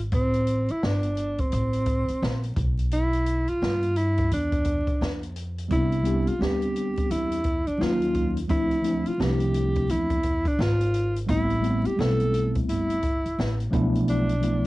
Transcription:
0.12 A1 C4, kick, closed hi-hat
0.34 closed hi-hat
0.47 closed hi-hat
0.68 E4, muted upright bass stroke, closed hi-hat
0.83 G1 D4, snare
1.03 closed hi-hat
1.17 closed hi-hat
1.38 C4, kick, closed hi-hat
1.52 A1, closed hi-hat
1.73 closed hi-hat
1.86 kick, closed hi-hat
2.08 muted upright bass stroke, closed hi-hat
2.22 A#1, snare
2.43 closed hi-hat
2.56 B1, kick, closed hi-hat
2.79 closed hi-hat
2.91 E4, closed hi-hat
3.13 closed hi-hat
3.26 closed hi-hat
3.48 F4, muted upright bass stroke, closed hi-hat
3.62 G2, snare
3.83 closed hi-hat
3.96 E4, closed hi-hat
4.18 kick, closed hi-hat
4.31 E2 D4, closed hi-hat
4.52 kick, closed hi-hat
4.64 kick, closed hi-hat
4.87 muted upright bass stroke, kick, closed hi-hat
5.01 F2, snare
5.23 closed hi-hat
5.36 closed hi-hat
5.58 closed hi-hat
5.68 C2 G3 B3 C4 D4 E4, kick, closed hi-hat
5.73 E4
5.92 closed hi-hat
6.03 G3 B3 C4 D4 G4, closed hi-hat
6.27 F4, muted upright bass stroke, closed hi-hat
6.39 D2 G3 B3 C4 D4 G4, snare
6.62 closed hi-hat
6.76 closed hi-hat
6.97 kick, closed hi-hat
7.11 E2 E4, closed hi-hat
7.32 closed hi-hat
7.44 kick, closed hi-hat
7.67 D4, muted upright bass stroke, closed hi-hat
7.78 D#2 F#3 A#3 C#4 D#4 E4 F4, snare
7.88 F4
8.02 closed hi-hat
8.15 kick, closed hi-hat
8.37 closed hi-hat
8.48 D2 F3 A3 C4 D4 E4, kick, closed hi-hat
8.71 closed hi-hat
8.82 F3 A3 C4 D4 E4, closed hi-hat
9.06 F4, muted upright bass stroke, closed hi-hat
9.17 C2 F3 A3 C4 D4 E4 G4, snare
9.40 closed hi-hat
9.54 closed hi-hat
9.75 kick, closed hi-hat
9.89 E2 E4, closed hi-hat
10.10 kick, closed hi-hat
10.23 kick, closed hi-hat
10.45 D4, muted upright bass stroke, kick, closed hi-hat
10.59 G#1 F4, snare
10.81 closed hi-hat
10.94 closed hi-hat
11.16 closed hi-hat
11.26 A1 G3 A3 B3 C4 E4, kick, closed hi-hat
11.50 closed hi-hat
11.61 G3 A3 B3 C4 E4, closed hi-hat
11.85 G4, muted upright bass stroke, closed hi-hat
11.96 B1 G3 A3 B3 C4 E4 A4
12.01 snare
12.20 closed hi-hat
12.34 closed hi-hat
12.55 kick, closed hi-hat
12.69 G1 E4, closed hi-hat
12.90 closed hi-hat
13.03 kick, closed hi-hat
13.26 muted upright bass stroke, closed hi-hat
13.39 A1, snare
13.60 closed hi-hat
13.71 B1 F3 A3 B3 D4, kick, closed hi-hat
13.75 E4
13.95 closed hi-hat
14.08 D4, closed hi-hat
14.29 closed hi-hat
14.40 F3 A3 B3 D4 E4, closed hi-hat

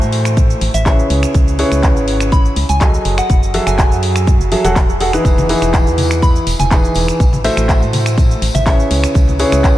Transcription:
Already playing: A3 E4 F#4 A4 C5
0.01 A2, shaker
0.13 open hi-hat
0.25 finger snap, closed hi-hat, shaker
0.37 kick, closed hi-hat, shaker
0.50 shaker
0.61 A1, open hi-hat
0.74 A1 E5, closed hi-hat, shaker
0.86 C#3 E4 G#4 B4 C#5 E5, kick, clap, open hi-hat, shaker
0.99 shaker
1.10 C#2, open hi-hat
1.23 finger snap, closed hi-hat, shaker
1.34 C#2, kick, closed hi-hat, shaker
1.48 shaker
1.59 C#3 E4 G#4 B4 C#5, open hi-hat
1.72 C#2, finger snap, closed hi-hat, shaker
1.83 kick, clap, closed hi-hat, shaker
1.96 G#1, shaker
2.08 open hi-hat
2.20 finger snap, closed hi-hat, shaker
2.32 B5, kick, closed hi-hat, shaker
2.45 shaker
2.56 C#2, open hi-hat
2.69 C#2 G#5, closed hi-hat, shaker
2.81 F#3 F#4 G#4 A4 D#5, kick, clap, closed hi-hat, shaker
2.94 shaker
3.05 F#1, open hi-hat
3.18 F#5, finger snap, closed hi-hat, shaker
3.30 F#1, kick, closed hi-hat, shaker
3.43 shaker
3.54 F#3 F#4 G#4 A4 E5, open hi-hat
3.67 F#1 G#5, finger snap, closed hi-hat, shaker
3.78 kick, clap, closed hi-hat, shaker
3.91 F#2, shaker
4.03 open hi-hat
4.16 finger snap, closed hi-hat, shaker
4.27 kick, closed hi-hat, shaker
4.40 F#1, shaker
4.52 F#3 F#4 G#4 A4 E5, open hi-hat
4.64 E1 F#3 F#4 G#4 A4 F#5, closed hi-hat, shaker
4.76 kick, clap, open hi-hat, shaker
4.89 shaker
5.00 F#4 G#4 A4 F#5, open hi-hat
5.13 E3 D#4 E4 G#4 B4, finger snap, closed hi-hat, shaker
5.25 E1, kick, closed hi-hat, tambourine, shaker
5.37 tambourine, high conga, shaker
5.49 E3 D#4 E4 G#4 B4, open hi-hat, tambourine
5.62 E1, finger snap, closed hi-hat, tambourine, shaker
5.73 kick, clap, closed hi-hat, tambourine, shaker
5.86 E2, tambourine, shaker
5.98 open hi-hat, tambourine, high conga
6.11 finger snap, closed hi-hat, tambourine, shaker
6.22 B5, kick, closed hi-hat, tambourine, shaker
6.35 tambourine, shaker
6.47 E1, open hi-hat, tambourine
6.59 E1 G#5, closed hi-hat, tambourine, high conga, shaker
6.71 E3 D#4 E4 G#4 B4, kick, clap, closed hi-hat, tambourine, shaker
6.83 tambourine, shaker
6.95 E1, open hi-hat, tambourine
7.08 finger snap, closed hi-hat, tambourine, shaker
7.20 A1, kick, closed hi-hat, tambourine, shaker
7.33 tambourine, high conga, shaker
7.44 A3 E4 F#4 A4 C5 E5, open hi-hat, tambourine
7.57 A1, finger snap, closed hi-hat, shaker
7.69 kick, clap, closed hi-hat, tambourine, shaker
7.82 A2, tambourine, shaker
7.93 open hi-hat, tambourine, high conga
8.06 finger snap, closed hi-hat, tambourine, shaker
8.18 kick, closed hi-hat, tambourine, shaker
8.30 tambourine, shaker
8.42 A1, open hi-hat, tambourine
8.54 A1 E5, closed hi-hat, tambourine, high conga, shaker
8.66 C#3 E4 G#4 B4 C#5 E5, kick, clap, open hi-hat, tambourine, shaker
8.79 tambourine, shaker
8.91 C#2, open hi-hat, tambourine
9.04 finger snap, closed hi-hat, tambourine, shaker
9.15 C#2, kick, closed hi-hat, tambourine, shaker
9.28 tambourine, high conga, shaker
9.39 C#3 E4 G#4 B4 C#5, open hi-hat, tambourine
9.51 C#2, finger snap, closed hi-hat, tambourine, shaker
9.64 kick, clap, closed hi-hat, tambourine, shaker

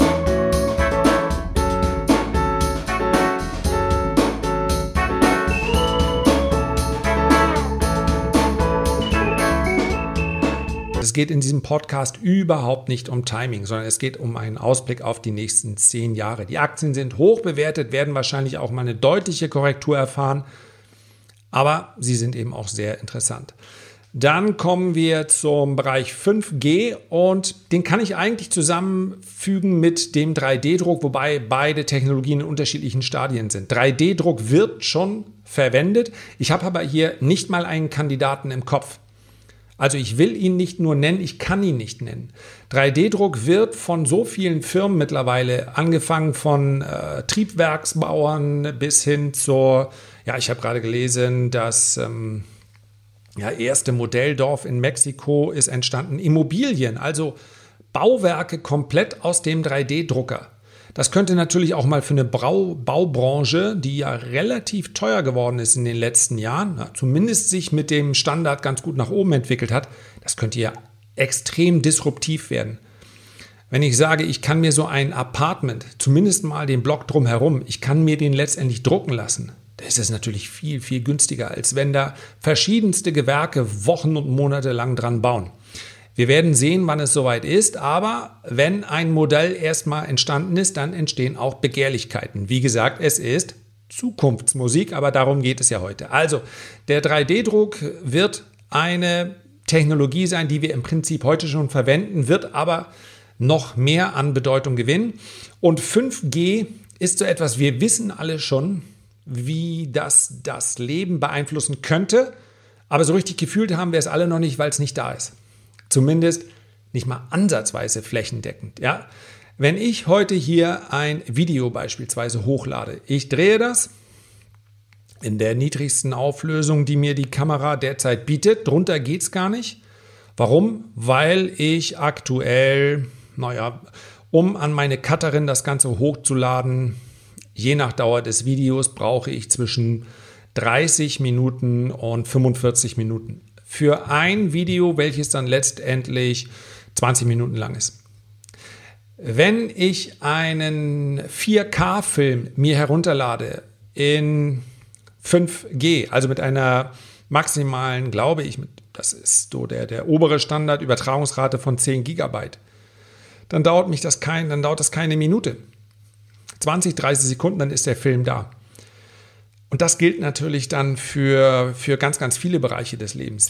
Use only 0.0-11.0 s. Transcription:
Already playing: C#5
0.00 E2 C#4 E4 A4 C#5, snare, closed hi-hat, tambourine
0.26 A2 E3 C#4 F#4, kick, closed hi-hat, tambourine
0.52 kick, closed hi-hat, tambourine
0.66 snare
0.78 A1 C#3 A3 E4, kick, closed hi-hat, tambourine
0.90 E3 C#4 A4, closed hi-hat
1.04 A1 C#3 A3 C#4 E4 A4 C#5, snare, closed hi-hat, tambourine
1.30 E1, kick, closed hi-hat, tambourine
1.44 F1
1.55 F#1 F#3 C#4 A4, kick, closed hi-hat, tambourine
1.70 closed hi-hat
1.83 kick, snare, closed hi-hat, tambourine
1.96 G#1
2.08 A1 C#4 F#4 A4 C#5, snare, closed hi-hat, tambourine
2.33 G#1 F#3 C#4 A4, kick, closed hi-hat, tambourine
2.61 kick, closed hi-hat, tambourine
2.74 snare
2.86 A1 C#3 A3 F#4, closed hi-hat, tambourine
2.99 F#3 C#4 A4
3.12 A1 C#3 A3 C#4 F#4 A4 C#5, snare, closed hi-hat, tambourine
3.39 E1, open hi-hat, tambourine
3.52 F1, snare
3.64 F#1 F#3 C#4 G#4, kick, closed hi-hat, tambourine
3.72 A4
3.90 kick, closed hi-hat, tambourine
4.04 G#1
4.17 A1 C#4 F#4 A4 C#5, snare, closed hi-hat, tambourine
4.43 G#1 F#3 C#4 A4, closed hi-hat, tambourine
4.69 kick, closed hi-hat, tambourine
4.95 A1 C#3 A3 F#4, kick, closed hi-hat, tambourine
5.09 F#3 C#4 A4
5.21 A1 C#3 A3 C#4 F#4 A4 C#5, snare, closed hi-hat, tambourine
5.47 G1 A4, kick, open hi-hat, tambourine
5.61 G#1, snare
5.67 A#4
5.73 A1 E3 C4 A4 B4, kick, closed hi-hat, tambourine
5.80 C#4
5.87 closed hi-hat
6.00 kick, snare, closed hi-hat, tambourine
6.13 B1
6.25 C#2 C#4 E4 A4 C#5, snare, closed hi-hat, tambourine
6.50 B1 E3 C#4 A4, kick, closed hi-hat, tambourine
6.77 kick, closed hi-hat, tambourine
6.91 snare
7.04 C#2 C#3 A3 E4, closed hi-hat, tambourine
7.16 E3 C#4 A4
7.30 C#3 A3 C#4 E4 A4 C#5, snare, closed hi-hat, tambourine
7.56 C#2, closed hi-hat, tambourine
7.80 A1 E3 C#4 A4, kick, closed hi-hat, tambourine
7.95 closed hi-hat
8.07 kick, snare, closed hi-hat, tambourine
8.21 B1
8.33 C#2 C#4 E4 A4 C#5, snare, closed hi-hat, tambourine
8.59 A1 E3 C#4 B4, kick, closed hi-hat, tambourine
8.85 kick, closed hi-hat, tambourine
8.99 A2 B4, snare
9.11 A2 C#3 A3 E4 A4, kick, closed hi-hat, tambourine
9.21 A1 E3 C#4 G#4 A4
9.31 A4
9.37 C#3 A3 C#4 E4 A4 C#5, tambourine
9.50 C#2
9.64 G#1 F#4, tambourine
9.78 snare
9.90 A1 C#3 E3 A3 C#4 E4 A4, kick, closed hi-hat
10.16 E2 A4, kick, closed hi-hat
10.42 C#2 C#4 E4 A4 C#5, snare, closed hi-hat
10.68 A1, kick, closed hi-hat
10.94 F#1 C#3 F#3 A3 C#4 F#4 A4 B4, kick, closed hi-hat

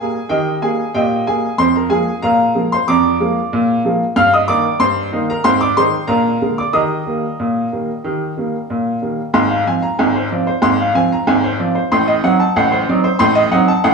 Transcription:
Already playing: G3 G#5
0.00 A#3 G#4
0.29 D#3 G4 D#5 G5
0.62 G3 A#3 G#4 G#5
0.94 A#2 G4 D#5 G5
1.27 G3 A#3 G#4 G#5
1.58 F2 C5 C6
1.76 A#4 A#5
1.90 F3 G#3 A#3 G#4 G#5
2.22 A#2 A#4 F5 A#5
2.55 F3 G#3 A#3
2.72 C5 C6
2.88 F2 D5 A#5 D6
3.20 F3 G#3 A#3
3.53 A#2
3.85 F3 G#3 A#3
4.16 G2 F5 F6
4.34 D#5 D#6
4.48 D#3 A#3 D#4 D5 D6
4.80 G2 C5 C6
5.12 D#3 A#3 D#4
5.30 A#4 A#5
5.44 G#2 C4 C5 C6
5.61 D5 D6
5.77 D#3 G#3 D#4 C5 C6
6.07 A#2 D4 A#4 F5 A#5
6.42 D3 G#3 A#3
6.58 D5 D6
6.73 D#3 G4 D#5 A#5 D#6
7.06 D#3 G3 A#3
7.40 A#2
7.72 D#3 G3 A#3
8.04 D#3 G4
8.37 D#3 G3 A#3
8.70 A#2
9.02 D#3 G3 A#3
9.33 G#1 G#2 C6
9.50 F5
9.67 F3 C4 G#5
9.82 A#5
9.99 G#1 G#2 G#5
10.15 C5
10.31 F3 C4 D5
10.47 C5
10.62 G#1 G#2 C6
10.80 F5
10.95 F3 C4 G#5
11.12 A#5
11.27 G#1 G#2 G#5
11.44 C5
11.60 F3 C4 D5
11.75 C5
11.92 A1 A2 C6
12.08 D#5
12.24 F#3 C4 D#4 F#5
12.40 A5
12.56 A1 A2 F#5
12.72 C5
12.89 F#3 C4 D#4 D5
13.04 C5
13.19 A1 A2 C6
13.35 D#5
13.52 F#3 C4 D#4 F#5
13.68 A5
13.84 A1 A2 F#5

